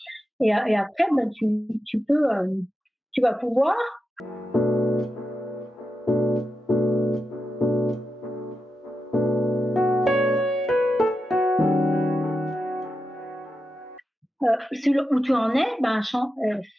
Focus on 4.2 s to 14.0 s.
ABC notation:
X:1
M:4/4
L:1/8
Q:"Swing 16ths" 1/4=98
K:Bm
V:1 name="Upright piano"
z8 | z8 | z2 F c2 B A F- | F4 z4 |]
V:2 name="Upright piano"
z [B,,A,D] z4 [B,,A,D] z | [B,,A,D] z2 [B,,A,D] z4 | [B,,A,D]3 [B,,A,D] z4 | [^D,G,C]3 z4 z |]